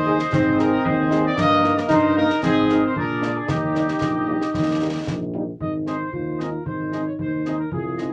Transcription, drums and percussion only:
0.19 snare medium
0.33 concert bass drum medium
0.33 snare medium
0.59 snare soft
0.85 concert bass drum medium
1.11 snare medium
1.38 concert bass drum medium
1.38 snare medium
1.38 crash soft
1.64 snare soft
1.78 snare medium
1.90 concert bass drum medium
1.90 snare medium
2.30 snare medium
2.43 concert bass drum medium
2.43 snare medium
2.69 snare soft
2.96 concert bass drum medium
3.22 snare medium
3.48 concert bass drum medium
3.48 snare medium
3.75 snare soft
3.88 snare soft
4.01 concert bass drum medium
4.01 snare medium
4.42 snare medium
4.54 concert bass drum medium
4.54 snare medium
5.07 concert bass drum medium
5.07 snare medium
5.60 concert bass drum medium
5.87 snare soft
6.13 concert bass drum soft
6.40 snare soft
6.66 concert bass drum medium
6.92 snare soft
7.19 concert bass drum medium
7.45 snare soft
7.71 concert bass drum medium
7.98 snare soft

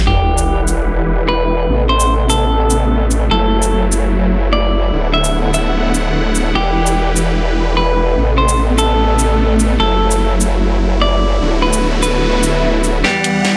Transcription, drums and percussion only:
0.38 shaker medium
0.68 shaker medium
2.00 shaker medium
2.30 shaker medium
2.70 shaker medium
3.11 shaker medium
3.62 shaker medium
3.92 shaker medium
5.24 shaker medium
5.54 shaker medium
5.95 shaker medium
6.35 shaker medium
6.86 shaker medium
7.16 shaker medium
8.49 shaker medium
8.78 shaker medium
9.19 shaker medium
9.60 shaker medium
10.11 shaker medium
10.41 shaker medium
11.73 shaker medium
12.03 shaker medium
12.43 shaker medium
12.84 shaker medium
13.04 snare soft
13.24 closed hi-hat medium
13.45 snare soft
13.45 closed hi-hat soft

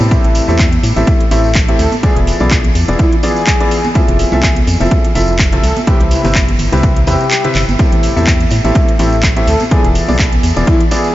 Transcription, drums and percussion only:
0.00 tambourine medium
0.00 high conga medium
0.11 kick loud
0.11 closed hi-hat medium
0.11 tambourine soft
0.24 closed hi-hat soft
0.35 open hi-hat loud
0.35 tambourine medium
0.49 tambourine medium
0.49 high conga medium
0.59 kick loud
0.59 clap loud
0.59 closed hi-hat medium
0.59 tambourine soft
0.72 closed hi-hat medium
0.72 high conga medium
0.83 open hi-hat loud
0.83 tambourine medium
0.96 closed hi-hat soft
0.96 tambourine medium
0.96 high conga medium
1.07 kick loud
1.07 closed hi-hat medium
1.07 tambourine soft
1.21 closed hi-hat soft
1.31 open hi-hat loud
1.31 tambourine loud
1.44 tambourine medium
1.55 kick loud
1.55 clap loud
1.55 closed hi-hat medium
1.69 closed hi-hat soft
1.79 open hi-hat loud
1.79 tambourine medium
1.92 closed hi-hat soft
1.92 tambourine medium
1.92 high conga medium
2.03 kick loud
2.03 closed hi-hat medium
2.03 tambourine soft
2.16 closed hi-hat medium
2.27 open hi-hat loud
2.27 tambourine medium
2.40 tambourine soft
2.40 high conga medium
2.51 kick loud
2.51 clap loud
2.51 closed hi-hat medium
2.51 tambourine soft
2.64 closed hi-hat medium
2.64 high conga medium
2.75 open hi-hat loud
2.75 tambourine medium
2.88 closed hi-hat soft
2.88 tambourine soft
2.88 high conga medium
2.99 kick loud
2.99 closed hi-hat medium
2.99 tambourine soft
3.12 closed hi-hat medium
3.23 open hi-hat loud
3.23 tambourine medium
3.36 tambourine medium
3.47 kick loud
3.47 clap loud
3.47 closed hi-hat medium
3.47 tambourine soft
3.60 closed hi-hat medium
3.71 open hi-hat loud
3.71 tambourine medium
3.84 closed hi-hat soft
3.84 tambourine soft
3.84 high conga medium
3.95 kick loud
3.95 closed hi-hat medium
3.95 tambourine soft
4.08 closed hi-hat medium
4.19 open hi-hat loud
4.19 tambourine medium
4.32 tambourine soft
4.32 high conga medium
4.43 kick loud
4.43 clap loud
4.43 closed hi-hat medium
4.43 tambourine soft
4.56 closed hi-hat medium
4.56 high conga medium
4.67 open hi-hat loud
4.67 tambourine medium
4.80 closed hi-hat soft
4.80 tambourine medium
4.80 high conga medium
4.91 kick loud
4.91 closed hi-hat medium
5.05 closed hi-hat medium
5.15 open hi-hat loud
5.15 tambourine medium
5.28 tambourine soft
5.39 kick loud
5.39 clap loud
5.39 closed hi-hat medium
5.53 closed hi-hat medium
5.63 open hi-hat loud
5.63 tambourine medium
5.77 closed hi-hat soft
5.77 tambourine soft
5.77 high conga medium
5.87 kick loud
5.87 closed hi-hat medium
5.87 tambourine soft
6.01 closed hi-hat medium
6.11 open hi-hat loud
6.11 tambourine medium
6.24 open hi-hat medium
6.24 tambourine medium
6.24 high conga medium
6.35 kick loud
6.35 clap loud
6.35 closed hi-hat medium
6.35 tambourine soft
6.48 closed hi-hat medium
6.48 high conga medium
6.59 open hi-hat loud
6.59 tambourine medium
6.72 closed hi-hat soft
6.72 tambourine soft
6.72 high conga medium
6.83 kick loud
6.83 closed hi-hat medium
6.83 tambourine soft
6.97 closed hi-hat medium
7.07 open hi-hat loud
7.07 tambourine medium
7.20 closed hi-hat soft
7.20 tambourine soft
7.31 clap loud
7.31 closed hi-hat medium
7.31 tambourine soft
7.45 closed hi-hat medium
7.55 clap medium
7.55 open hi-hat loud
7.55 tambourine medium
7.69 closed hi-hat soft
7.69 tambourine soft
7.69 high conga loud
7.79 kick loud
7.79 closed hi-hat medium
7.79 tambourine soft
7.92 closed hi-hat medium
8.03 open hi-hat loud
8.03 tambourine medium
8.17 tambourine medium
8.17 high conga medium
8.27 kick loud
8.27 clap loud
8.27 closed hi-hat medium
8.27 tambourine soft
8.41 closed hi-hat medium
8.41 high conga medium
8.50 open hi-hat loud
8.50 tambourine medium
8.65 closed hi-hat soft
8.65 tambourine medium
8.65 high conga medium
8.75 kick loud
8.75 closed hi-hat medium
8.75 tambourine soft
8.89 closed hi-hat medium
8.99 open hi-hat loud
8.99 tambourine medium
9.12 tambourine medium
9.23 kick loud
9.23 clap loud
9.23 closed hi-hat medium
9.23 tambourine soft
9.37 closed hi-hat medium
9.47 open hi-hat loud
9.47 tambourine medium
9.60 closed hi-hat soft
9.60 tambourine medium
9.60 high conga medium
9.71 kick loud
9.71 closed hi-hat medium
9.71 tambourine soft
9.85 closed hi-hat medium
9.95 open hi-hat loud
9.95 tambourine loud
10.08 tambourine medium
10.08 high conga loud
10.19 kick loud
10.19 clap loud
10.19 closed hi-hat medium
10.19 tambourine soft
10.33 closed hi-hat medium
10.33 high conga medium
10.43 open hi-hat loud
10.43 tambourine medium
10.56 closed hi-hat soft
10.56 tambourine medium
10.56 high conga medium
10.67 kick loud
10.67 closed hi-hat medium
10.81 closed hi-hat medium
10.91 open hi-hat loud
10.91 tambourine medium
11.04 tambourine medium

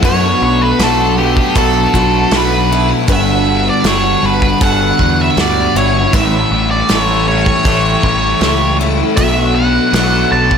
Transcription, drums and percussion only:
0.03 kick loud
0.03 open hi-hat medium
0.79 snare loud
0.79 open hi-hat soft
1.37 kick medium
1.55 kick loud
1.55 open hi-hat soft
1.94 kick medium
2.31 snare loud
2.31 open hi-hat medium
3.08 kick loud
3.08 open hi-hat soft
3.84 snare loud
3.84 open hi-hat medium
4.42 kick medium
4.61 kick loud
4.61 open hi-hat soft
4.99 kick medium
5.37 snare loud
5.37 open hi-hat soft
6.13 kick loud
6.13 open hi-hat medium
6.89 snare loud
6.89 open hi-hat medium
7.46 kick medium
7.65 kick loud
7.65 open hi-hat soft
8.03 kick medium
8.41 snare loud
8.41 open hi-hat soft
9.17 kick loud
9.17 open hi-hat medium
9.94 snare loud
9.94 open hi-hat medium
10.51 kick medium

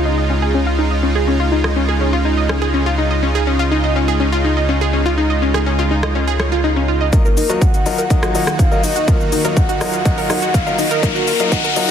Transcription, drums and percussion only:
1.64 cross-stick medium
2.49 cross-stick medium
5.54 cross-stick medium
6.03 cross-stick medium
6.40 cross-stick medium
7.13 kick loud
7.13 closed hi-hat medium
7.13 shaker soft
7.25 shaker soft
7.37 open hi-hat loud
7.37 shaker medium
7.50 closed hi-hat medium
7.50 shaker soft
7.62 kick loud
7.62 closed hi-hat medium
7.62 shaker soft
7.74 closed hi-hat soft
7.74 shaker soft
7.86 open hi-hat loud
7.86 shaker medium
7.98 closed hi-hat medium
7.98 shaker soft
8.10 kick loud
8.10 closed hi-hat medium
8.10 shaker soft
8.23 cross-stick medium
8.23 closed hi-hat soft
8.23 shaker soft
8.35 open hi-hat loud
8.35 shaker medium
8.47 cross-stick medium
8.47 closed hi-hat medium
8.47 shaker soft
8.59 kick loud
8.59 closed hi-hat medium
8.59 shaker soft
8.72 shaker soft
8.84 open hi-hat medium
8.84 shaker medium
8.96 closed hi-hat medium
8.96 shaker soft
9.08 kick loud
9.08 closed hi-hat medium
9.08 shaker soft
9.20 shaker soft
9.32 open hi-hat loud
9.32 shaker medium
9.45 closed hi-hat medium
9.45 shaker soft
9.57 kick loud
9.57 closed hi-hat medium
9.57 shaker soft
9.69 closed hi-hat soft
9.69 shaker soft
9.81 cross-stick medium
9.81 open hi-hat loud
9.81 shaker medium
9.93 closed hi-hat medium
9.93 shaker soft
10.05 kick loud
10.05 closed hi-hat medium
10.05 shaker soft
10.18 open hi-hat medium
10.18 shaker soft
10.30 cross-stick medium
10.30 open hi-hat loud
10.30 shaker medium
10.42 closed hi-hat medium
10.42 shaker soft
10.54 kick loud
10.54 closed hi-hat medium
10.54 shaker soft
10.67 shaker soft
10.79 open hi-hat loud
10.79 shaker medium
10.91 closed hi-hat medium
10.91 shaker soft
11.03 kick loud
11.03 closed hi-hat medium
11.03 shaker soft
11.16 shaker soft
11.27 open hi-hat loud
11.27 shaker medium
11.40 closed hi-hat medium
11.40 shaker soft
11.52 kick loud
11.52 closed hi-hat medium
11.52 shaker soft
11.64 closed hi-hat soft
11.64 shaker soft
11.76 open hi-hat loud
11.76 shaker medium

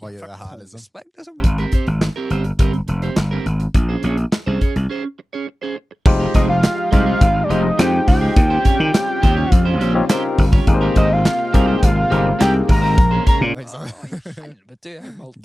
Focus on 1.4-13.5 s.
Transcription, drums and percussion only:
1.44 kick loud
1.44 closed hi-hat medium
1.58 closed hi-hat soft
1.72 kick medium
1.72 closed hi-hat medium
1.87 closed hi-hat soft
2.01 snare loud
2.01 clap medium
2.30 closed hi-hat medium
2.44 closed hi-hat medium
2.59 kick loud
2.59 closed hi-hat medium
2.73 closed hi-hat soft
2.88 closed hi-hat medium
3.02 closed hi-hat medium
3.17 snare loud
3.17 clap loud
3.46 closed hi-hat medium
3.60 closed hi-hat soft
3.74 kick loud
3.74 closed hi-hat medium
4.03 closed hi-hat medium
4.18 closed hi-hat medium
4.32 snare medium
4.32 clap medium
4.61 kick medium
4.61 closed hi-hat medium
4.76 closed hi-hat medium
6.06 kick loud
6.06 crash loud
6.34 kick medium
6.34 closed hi-hat medium
6.63 snare loud
6.63 clap medium
6.63 closed hi-hat medium
6.92 kick medium
6.92 closed hi-hat medium
7.21 kick loud
7.21 closed hi-hat medium
7.51 closed hi-hat medium
7.79 snare loud
7.79 clap loud
7.79 closed hi-hat loud
8.08 kick medium
8.08 open hi-hat medium
8.36 kick loud
8.36 closed hi-hat medium
8.65 kick medium
8.65 closed hi-hat medium
8.94 snare loud
8.94 clap medium
8.94 closed hi-hat medium
9.23 kick medium
9.23 closed hi-hat medium
9.52 kick loud
9.52 closed hi-hat medium
9.81 closed hi-hat medium
10.09 snare loud
10.09 clap loud
10.09 closed hi-hat loud
10.38 kick medium
10.38 open hi-hat medium
10.53 kick loud
10.67 kick loud
10.67 closed hi-hat medium
10.96 kick medium
10.96 closed hi-hat medium
11.25 snare loud
11.25 clap medium
11.25 closed hi-hat medium
11.54 kick medium
11.54 closed hi-hat medium
11.83 kick loud
11.83 closed hi-hat loud
12.12 closed hi-hat medium
12.40 snare loud
12.40 clap medium
12.40 closed hi-hat medium
12.69 kick loud
12.69 open hi-hat medium
12.98 kick loud
12.98 closed hi-hat loud
13.27 kick medium
13.27 closed hi-hat medium

